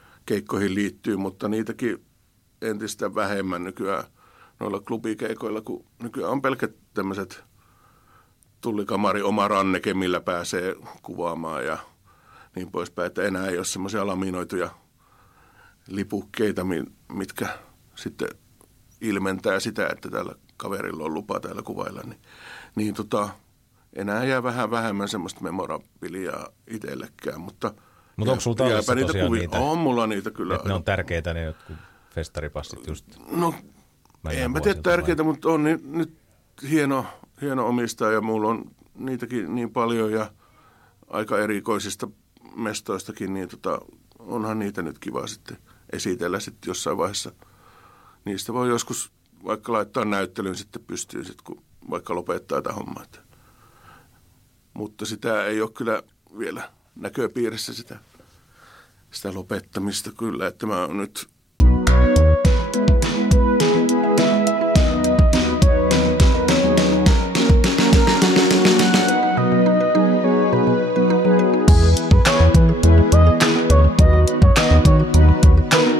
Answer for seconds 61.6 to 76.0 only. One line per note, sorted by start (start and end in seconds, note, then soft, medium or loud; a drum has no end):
61.60 61.76 B1 medium
61.60 62.17 F#3 loud
61.60 62.17 B3 medium
61.60 62.17 D#4 medium
61.60 62.17 B4 loud
61.87 62.05 B1 medium
61.87 62.46 C#5 loud
61.87 finger snap loud
61.87 closed hi-hat medium
62.16 62.34 D#2 loud
62.16 closed hi-hat medium
62.45 62.53 E3 medium
62.45 64.73 G#3 medium
62.45 64.73 E4 medium
62.45 63.03 B4 loud
62.45 67.02 B4 medium
62.45 kick loud
62.45 snare medium
62.45 closed hi-hat medium
62.59 62.68 E3 medium
62.73 63.03 G#3 medium
62.73 63.03 B3 medium
62.73 62.82 E4 medium
62.73 63.03 E4 medium
62.73 63.03 B4 medium
62.73 closed hi-hat medium
62.88 62.96 E5 medium
62.88 kick medium
63.02 63.11 E4 medium
63.02 snare medium
63.02 closed hi-hat medium
63.17 63.56 G#3 medium
63.17 63.56 B3 medium
63.17 63.56 E4 medium
63.17 63.56 B4 medium
63.31 63.62 B4 medium
63.31 kick medium
63.31 closed hi-hat medium
63.60 63.68 E3 medium
63.60 63.89 G#4 medium
63.60 snare medium
63.60 closed hi-hat medium
63.74 63.83 E3 medium
63.74 63.84 G#3 medium
63.74 63.84 B3 medium
63.74 63.84 E4 medium
63.74 63.85 B4 medium
63.89 64.48 G#3 medium
63.89 64.48 B3 medium
63.89 64.48 E4 medium
63.89 64.19 G#4 medium
63.89 64.48 B4 medium
63.89 closed hi-hat medium
64.04 64.12 E5 medium
64.18 64.26 E4 medium
64.18 64.77 E5 loud
64.18 snare medium
64.18 closed hi-hat medium
64.32 64.41 G#3 medium
64.47 64.55 E5 medium
64.47 closed hi-hat medium
64.61 64.69 E4 medium
64.75 65.15 D#2 medium
64.75 67.04 D#2 medium
64.75 64.84 D#3 medium
64.75 65.15 F#3 medium
64.75 71.64 F#3 medium
64.75 65.15 B3 medium
64.75 67.04 D#4 medium
64.75 65.15 D#4 medium
64.75 65.15 B4 medium
64.75 65.62 D#5 loud
64.75 kick loud
64.75 snare medium
64.75 closed hi-hat medium
64.90 64.98 D#3 medium
65.04 65.13 D#4 medium
65.04 closed hi-hat medium
65.19 65.27 D#5 medium
65.19 kick medium
65.33 65.53 D#2 medium
65.33 65.53 F#3 medium
65.33 65.53 B3 medium
65.33 65.53 D#4 medium
65.33 65.42 D#4 medium
65.33 65.53 B4 medium
65.33 snare medium
65.33 closed hi-hat medium
65.62 66.11 D#2 medium
65.62 66.11 F#3 medium
65.62 66.11 B3 medium
65.62 66.11 D#4 medium
65.62 66.11 B4 medium
65.62 65.93 C#5 medium
65.62 kick medium
65.62 closed hi-hat medium
65.91 65.99 D#3 medium
65.91 66.50 B4 medium
65.91 snare medium
65.91 closed hi-hat medium
66.06 66.14 D#3 medium
66.20 kick loud
66.20 snare medium
66.20 closed hi-hat medium
66.34 66.54 D#2 medium
66.34 66.54 F#3 medium
66.34 66.54 B3 medium
66.34 66.54 D#4 medium
66.34 66.54 A#4 medium
66.34 66.43 D#5 medium
66.48 66.57 D#4 medium
66.48 67.08 C#5 loud
66.48 snare medium
66.48 closed hi-hat medium
66.63 67.06 D#2 medium
66.63 67.06 F#3 medium
66.63 66.71 F#3 medium
66.63 67.06 B3 medium
66.63 67.06 D#4 medium
66.63 67.07 G#4 loud
66.78 66.86 D#5 medium
66.78 snare medium
66.78 closed hi-hat medium
66.92 67.00 D#4 medium
67.06 67.15 F#3 loud
67.06 69.06 C#4 medium
67.06 69.06 A#4 medium
67.06 67.64 A#4 medium
67.06 kick loud
67.06 snare medium
67.06 closed hi-hat medium
67.21 67.29 F#3 medium
67.35 67.65 F#3 medium
67.35 67.65 A#3 medium
67.35 67.65 C#4 medium
67.35 67.43 F#4 medium
67.35 67.65 A#4 medium
67.35 snare loud
67.35 closed hi-hat medium
67.50 67.58 A#4 medium
67.50 kick medium
67.64 67.72 F#4 medium
67.64 snare loud
67.64 closed hi-hat medium
67.78 68.18 F#3 medium
67.78 68.18 A#3 medium
67.78 68.18 C#4 medium
67.78 68.18 A#4 loud
67.78 snare loud
67.93 68.23 A#4 loud
67.93 kick loud
67.93 snare loud
67.93 closed hi-hat medium
68.07 snare loud
68.22 68.30 F#3 medium
68.22 68.50 F#4 medium
68.22 snare loud
68.22 closed hi-hat medium
68.36 68.46 F#3 medium
68.36 68.44 F#3 medium
68.36 68.46 A#3 medium
68.36 68.46 C#4 medium
68.36 68.46 A#4 medium
68.36 snare loud
68.50 69.07 F#3 medium
68.50 69.08 A#3 medium
68.50 69.08 C#4 medium
68.50 68.78 F#4 loud
68.50 69.08 F#4 medium
68.50 snare loud
68.50 closed hi-hat medium
68.65 68.73 A#4 medium
68.65 snare loud
68.79 68.88 F#4 medium
68.79 69.39 F#5 loud
68.79 snare loud
68.79 closed hi-hat loud
68.94 69.02 A#3 medium
68.94 snare loud
69.08 69.77 F#3 medium
69.08 69.78 B3 medium
69.08 71.65 D#4 medium
69.08 69.78 D#4 medium
69.08 69.17 B4 medium
69.08 71.65 B4 medium
69.08 69.78 B4 medium
69.08 closed hi-hat medium
69.23 69.31 D#4 medium
69.37 69.45 B2 loud
69.37 70.25 D#5 loud
69.52 69.60 B2 medium
69.66 69.74 D#4 medium
69.81 69.89 B4 medium
69.95 70.14 F#3 medium
69.95 70.14 B3 medium
69.95 70.03 D#4 loud
69.95 70.15 D#4 medium
69.95 70.15 G#4 medium
70.24 70.73 F#3 medium
70.24 70.73 B3 medium
70.24 70.73 D#4 medium
70.24 70.73 G#4 medium
70.24 70.54 C#5 loud
70.53 70.61 B2 medium
70.53 71.10 B4 medium
70.67 70.75 B2 medium
70.96 71.15 F#3 medium
70.96 71.15 B3 medium
70.96 71.16 D#4 medium
70.96 71.16 F#4 medium
70.96 71.04 B4 medium
71.10 71.19 D#4 medium
71.10 71.51 B4 medium
71.24 71.68 F#3 medium
71.24 71.33 F#3 medium
71.24 71.68 B3 medium
71.24 71.68 D#4 medium
71.24 71.67 G#4 loud
71.39 71.47 B4 medium
71.54 71.62 D#4 medium
71.68 71.95 E2 loud
71.68 73.96 E3 medium
71.68 71.76 G#3 loud
71.68 73.96 B3 medium
71.68 72.07 E4 medium
71.68 73.96 G#4 medium
71.68 71.88 G#4 loud
71.68 72.07 G#4 medium
71.68 72.07 B4 medium
71.68 kick loud
71.68 closed hi-hat medium
71.68 crash loud
71.82 71.91 G#3 medium
71.97 closed hi-hat medium
72.11 72.20 F#2 medium
72.11 72.19 G#4 medium
72.11 72.21 B4 medium
72.11 kick loud
72.25 72.65 E4 medium
72.25 72.65 G#4 medium
72.25 72.65 B4 medium
72.25 72.46 C#5 medium
72.25 snare medium
72.25 clap loud
72.25 closed hi-hat medium
72.40 72.49 E2 loud
72.40 72.48 B3 medium
72.54 72.72 E3 medium
72.54 72.64 B4 medium
72.54 kick loud
72.54 closed hi-hat medium
72.69 72.77 G#4 medium
72.83 73.01 E2 loud
72.83 72.92 G#3 medium
72.83 73.22 E4 medium
72.83 73.23 G#4 medium
72.83 73.23 B4 loud
72.83 closed hi-hat medium
72.98 73.06 G#3 medium
73.12 73.30 E2 loud
73.12 73.20 G#3 medium
73.12 73.32 D#5 medium
73.12 closed hi-hat medium
73.27 73.35 G#4 medium
73.41 73.80 E4 medium
73.41 73.49 E4 medium
73.41 73.80 G#4 medium
73.41 73.80 B4 medium
73.41 snare medium
73.41 clap loud
73.41 closed hi-hat loud
73.55 73.64 B3 medium
73.70 73.88 D2 loud
73.70 73.78 B4 medium
73.70 73.80 C#5 medium
73.70 closed hi-hat medium
73.84 73.93 G#3 medium
73.98 74.26 D#2 loud
73.98 76.00 D#3 medium
73.98 74.07 F#3 medium
73.98 76.00 B3 medium
73.98 74.38 D#4 medium
73.98 76.00 F#4 medium
73.98 74.38 F#4 medium
73.98 74.38 B4 medium
73.98 74.19 D#5 loud
73.98 kick loud
73.98 closed hi-hat medium
74.13 74.21 F#3 medium
74.28 closed hi-hat medium
74.42 74.51 F#2 loud
74.42 74.50 F#4 medium
74.42 74.52 C#5 medium
74.42 kick loud
74.56 74.96 D#4 medium
74.56 74.96 F#4 medium
74.56 74.96 B4 medium
74.56 74.76 D#5 medium
74.56 snare loud
74.56 clap loud
74.56 closed hi-hat loud
74.71 74.80 D#2 loud
74.71 74.79 B3 medium
74.85 75.03 D#3 loud
74.85 74.95 C#5 medium
74.85 kick loud
74.85 closed hi-hat medium
75.00 75.08 F#4 medium
75.14 75.32 D#2 loud
75.14 75.22 F#3 medium
75.14 75.53 D#4 medium
75.14 75.53 F#4 medium
75.14 75.53 B4 loud
75.14 closed hi-hat medium
75.29 75.37 F#3 medium
75.43 75.61 D#2 medium
75.43 75.51 F#3 medium
75.43 kick loud
75.43 closed hi-hat medium
75.57 75.66 F#4 medium
75.72 76.00 D#4 medium
75.72 75.80 D#4 medium
75.72 76.00 F#4 medium
75.72 76.00 A#4 medium
75.72 75.82 B4 medium
75.72 snare medium
75.72 clap loud
75.72 closed hi-hat loud
75.86 75.94 B3 medium